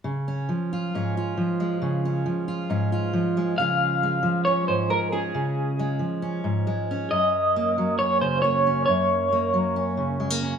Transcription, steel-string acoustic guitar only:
\new Staff \with { instrumentName = "Steel-string acoustic guitar" } { \clef bass \time 4/4 \key des \major \tempo 4 = 136 << { r8 des'4 f'8 des'8 f'4 aes8~ | aes8 des'4 f'8 des'8 f'4 aes8 | <f aes des' f'>4 aes4 des'4 aes8 des'8 | r4 aes4 des'4 aes8 des'8 |
r4 bes4 des'4 bes8 des'8 | r4 bes4 des'4 aes16 bes16 des'8 | } \\ { des4 f4 aes,4 f4 | des4 f4 aes,4 f4 | des4. f4 aes,4. | des4. f4 aes,4. |
ges,4. ges4 des4. | ges,4. ges4 des4. | } >> }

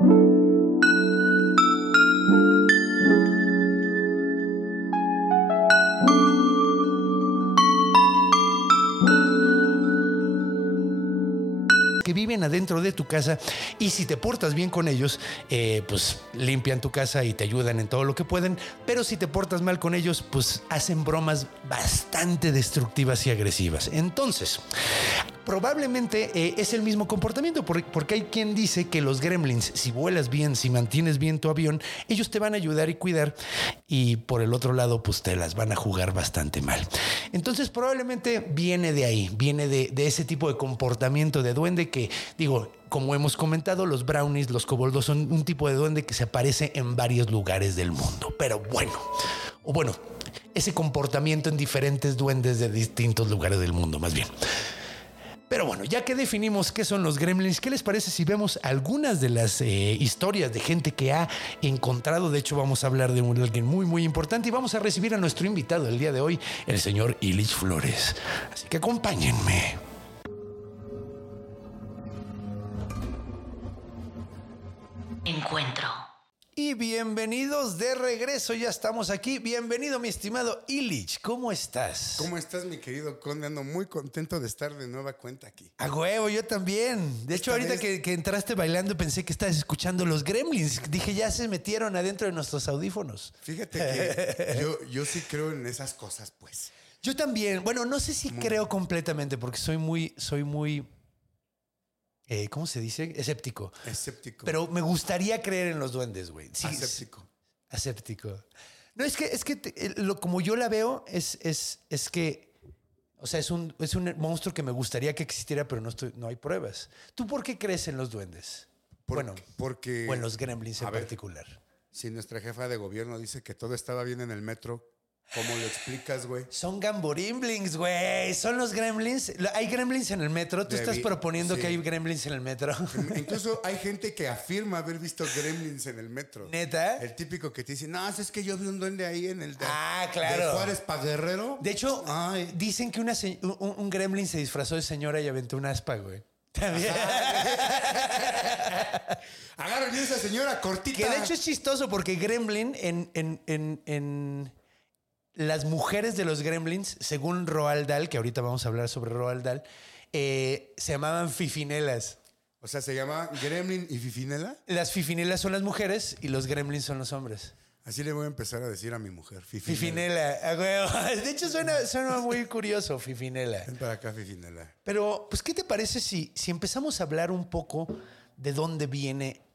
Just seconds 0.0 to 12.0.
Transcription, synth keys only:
\new Staff \with { instrumentName = "Synth keys" } { \time 4/4 \key b \dorian \tempo 4 = 80 << { r1 | r2 r8 gis''8 fis''16 e''8. | r1 | r1 | } \\ { <fis b d' e' a'>2. <g bes d' f' a'>4 | <fis gis a cis' e' gis'>1 | <fis b cis' d' a'>1 | <fis b cis' d' a'>1 | } >> }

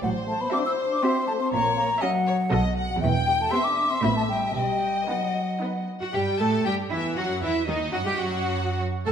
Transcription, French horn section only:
\new Staff \with { instrumentName = "French horn section" } { \time 3/4 \key e \minor \tempo 4 = 119 fis8 a16 b16 d'16 e'8 d'16 c'8 a16 c'16 | ais8 ais8 fis4~ fis16 r8 fis16 | e8 g16 a16 c'16 d'8 c'16 b16 a16 g8 | g4 fis4. r8 |
r2. | r2. | }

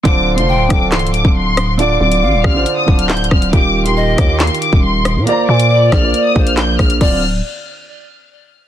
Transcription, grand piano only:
\new Staff \with { instrumentName = "Grand piano" } { \time 4/4 \key d \phrygian \tempo 4 = 138 <d d' f' c''>8 r16 <d d' f' c''>8 r16 <d d' f' a'>4. r4 | <d d' f' d''>4~ <d d' f' d''>16 r8 <d d' f' c''>8 r16 <d d' f' c''>4 r8 | <ees ees' f' g'>8 r16 <ees ees' f' g'>8 r16 <ees ees' f' g'>4. r4 | <bes f' c'' d''>4~ <bes f' c'' d''>16 r8 <bes f' c'' d''>8 r16 <bes f' c'' d''>4 r8 |
<d c' f' d''>8 r2. r8 | }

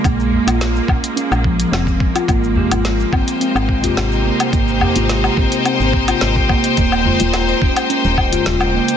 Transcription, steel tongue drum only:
\new Staff \with { instrumentName = "Steel tongue drum" } { \time 4/4 \key aes \major \tempo 4 = 107 bes8. f'16 r8 des'8 des'16 r16 f16 f16 c'16 r16 aes16 f'16 | bes8. f'16 r8 c'8 c'8. f'16 r8 bes16 r16 | bes8. f'16 r8 c'8 c'8. f'16 r8 bes16 r16 | bes8. f'16 r8 des'8 des'8. f'16 r8 bes16 r16 | }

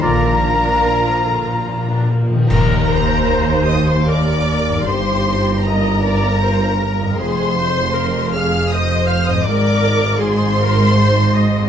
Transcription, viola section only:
\new Staff \with { instrumentName = "Viola section" } { \time 3/4 \key ees \major \tempo 4 = 77 << { f'2~ f'8. r16 | bes'8 c''4. bes'4 | g'4 ees''8 d''8 c''8 bes'8 | aes'8 c''8 bes'8 aes'8 c''4 |
bes'4 aes'8 bes'8 c''8 ees''8 | } \\ { d16 f16 bes16 d'16 bes16 f16 d16 f16 bes16 d'16 bes16 f16 | r2. | r2. | r2. |
r2. | } >> }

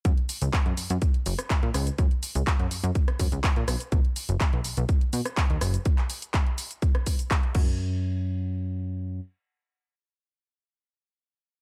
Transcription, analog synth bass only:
\new Staff \with { instrumentName = "Analog synth bass" } { \clef bass \time 4/4 \key fis \major \tempo 4 = 124 fis,16 r8 cis,16 r16 fis,16 fis,16 fis,16 r8 fis,,16 r8 ais,16 cis,16 r16 | fis,16 r8 cis,16 r16 fis,16 fis,16 fis,16 r8 fis,16 cis,16 r16 ais,16 b,,16 r16 | b,,16 r8 fis,,16 r16 b,,16 r16 b,,16 r8 b,16 r8 dis,16 fis,,16 r16 | r2. r8 fis,8~ |
fis,2. r4 | r1 | }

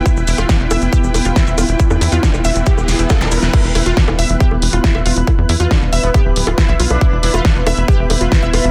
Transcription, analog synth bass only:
\new Staff \with { instrumentName = "Analog synth bass" } { \clef bass \time 4/4 \key e \minor \tempo 4 = 138 r16 e,,16 e,,16 e,,16 r16 e,,16 e,,16 f,,16 r16 e,,16 e,,16 e,,16 r16 e,,16 e,,16 e,,16 | r16 e,16 e,16 e,16 r16 e,,16 e,,16 e,,16 r16 e,,16 e,,16 e,,16 r16 e,,16 e,,16 e,,16 | r16 e,,16 e,,16 e,,16 r16 e,,16 e,,16 f,,16 r16 e,,16 e,,16 e,,16 r16 e,,16 e,,16 e,,16 | r16 e,16 e,16 e,16 r16 e,,16 e,,16 e,,16 r16 d,,16 d,,16 d,,16 r16 b,,16 b,,16 b,,16 |
r16 e,,16 e,,16 e,,16 r16 e,,16 e,,16 f,,16 r16 e,,16 e,,16 e,,16 r16 e,,16 e,,16 e,,16 | }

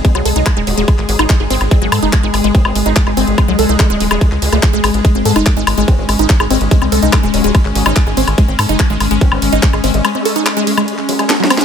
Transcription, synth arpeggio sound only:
\new Staff \with { instrumentName = "Synth arpeggio sound" } { \clef bass \time 4/4 \key gis \major \tempo 4 = 144 gis16 fis16 a'16 dis'16 r16 gis16 gis16 gis16 r8 gis16 dis'16 r16 gis'16 bis16 r16 | gis16 fis16 a'16 dis'16 r16 gis16 gis16 gis16 r8 gis16 dis'16 r16 gis'16 bis16 r16 | gis16 fis16 a'16 dis'16 r16 gis16 gis16 gis16 r8 gis16 a16 r16 gis16 gis'16 r16 | gis16 bis16 a'16 dis'16 r16 gis16 gis16 gis16 r8 gis16 dis'16 r16 gis'16 bis16 r16 |
gis16 bis16 a'16 dis'16 r16 gis16 gis16 gis16 r8 gis16 dis'16 r16 gis'16 bis16 r16 | gis16 bis16 a'16 dis'16 r16 gis16 gis16 gis16 r8 gis16 dis'16 r16 gis'16 bis16 r16 | gis16 bis16 a'16 dis'16 r16 gis16 gis16 gis16 r8 fis16 gis'16 a'16 fis16 bis16 gis16 | }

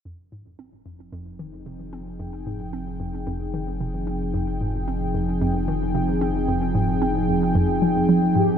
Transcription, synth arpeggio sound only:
\new Staff \with { instrumentName = "Synth arpeggio sound" } { \clef bass \time 4/4 \key f \minor \tempo 4 = 112 f,8 aes,8 c'8 f,8 f,8 ees8 c8 c'8 | f,8 aes,8 c'8 f,8 f,8 ees8 c8 c'8 | f,8 aes,8 c'8 f,8 f,8 ees8 c8 c'8 | f,8 aes,8 c'8 f,8 f,8 f8 f8 aes,8 | }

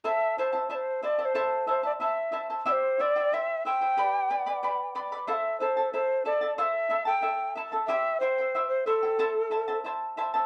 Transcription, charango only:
\new Staff \with { instrumentName = "Charango" } { \time 2/4 \key a \minor \tempo 4 = 92 <e' a' c'' e'' a''>8 <e' c'' e'' a''>16 <e' c'' a''>16 <e' c'' e'' a''>8 <e' c'' e'' a''>16 <e' c'' a''>16 | <e' a' c'' e'' a''>8 <e' c'' e'' a''>16 <e' c'' a''>16 <e' c'' e'' a''>8 <e' c'' e'' a''>16 <e' c'' a''>16 | <e' g' c'' e'' g''>8 <e' c'' e'' g''>16 <e' c'' g''>16 <e' c'' e'' g''>8 <e' c'' e'' g''>16 <e' c'' g''>16 | <g' b' d'' g'' b''>8 <b' d'' g'' b''>16 <b' d'' b''>16 <b' d'' g'' b''>8 <b' d'' g'' b''>16 <b' d'' b''>16 |
<e' a' c'' e'' a''>8 <e' a' e'' a''>16 <e' a' a''>16 <e' a' e'' a''>8 <e' a' e'' a''>16 <e' a' a''>16 | <e' a' c'' e'' a''>8 <e' a' e'' a''>16 <e' a' a''>16 <e' a' e'' a''>8 <e' a' e'' a''>16 <e' a' a''>16 | <e' g' c'' e'' g''>8 <e' c'' e'' g''>16 <e' c'' g''>16 <e' c'' e'' g''>8 <e' c'' e'' g''>16 <e' c'' g''>16 | <e' a' c'' e'' a''>8 <e' c'' e'' a''>16 <e' c'' a''>16 <e' c'' e'' a''>8 <e' c'' e'' a''>16 <e' c'' a''>16 | }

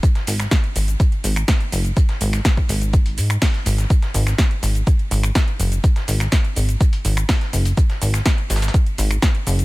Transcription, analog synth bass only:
\new Staff \with { instrumentName = "Analog synth bass" } { \clef bass \time 4/4 \key fis \major \tempo 4 = 124 r8 gis,,8 r8 gis,,8 r8 gis,,8 r8 fis,,8 | r8 gis,,8 r8 gis,,4 gis,8 r8 gis,,8 | r8 gis,,8 r8 gis,,8 r8 gis,,8 r8 fis,,8 | r8 gis,,8 r8 gis,,8 r8 gis,,8 r8 fis,,8 |
r8 gis,,8 r8 gis,,8 r8 gis,,8 r8 fis,,8 | }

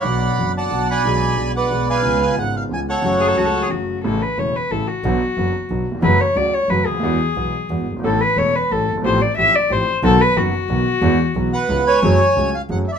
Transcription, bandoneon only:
\new Staff \with { instrumentName = "Bandoneon" } { \time 3/4 \key fis \minor \tempo 4 = 180 << { b''4. a''4 b''8~ | b''4. fis''4 gis''8~ | gis''8 gis''8 fis''8 eis''8 gis''8 fis''8~ | fis''2 r4 |
\key a \major r2. | r2. | r2. | r2. |
r2. | r2. | r2. | r4. fis''4 gis''8~ |
\key fis \minor gis''4. eis''8 fis''8 e''32 d''32 e''16 | } \\ { <d'' fis''>4. <d'' fis''>4 <d'' gis''>8~ | <d'' gis''>4. <b' d''>4 <b' eis''>8~ | <b' eis''>4 r4. <a' cis''>8~ | <a' cis''>2 r4 |
r2. | r2. | r2. | r2. |
r2. | r2. | r2. | r4. b'4 cis''8~ |
cis''4. r4. | } >> }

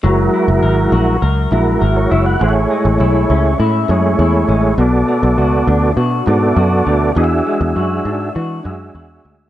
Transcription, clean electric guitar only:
\new Staff \with { instrumentName = "Clean electric guitar" } { \time 4/4 \key fis \minor \tempo 4 = 101 fis8 e'8 ais'8 fis'8 ais'8 e'8 ais'8 e'8 | a,8 gis8 e'8 cis'8 e'8 gis8 e'8 gis8 | b,8 a8 fis'8 d'8 fis'8 a8 fis'8 a8 | e8 gis8 fis'8 d'8 fis'8 gis8 fis'8 gis8 | }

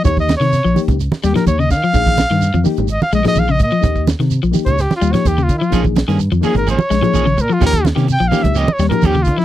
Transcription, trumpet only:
\new Staff \with { instrumentName = "Trumpet" } { \time 4/4 \key ees \mixolydian \tempo 4 = 127 \tuplet 3/2 { des''8 ees''8 des''8~ } des''8. r8. g'16 bes'16 des''16 ees''16 f''8~ | f''4. r8 ees''16 f''16 ees''16 ees''16 f''16 ees''16 ees''8~ | ees''8 r8 \tuplet 3/2 { r4 des''8 g'8 f'8 des''8 g'8 f'8 f'8~ } | f'16 r4 r16 aes'16 bes'16 des''4. bes'16 f'16 |
bes'8 r8 \tuplet 3/2 { g''8 f''8 e''8 ees''8 des''8 bes'8 g'8 f'8 e'8 } | }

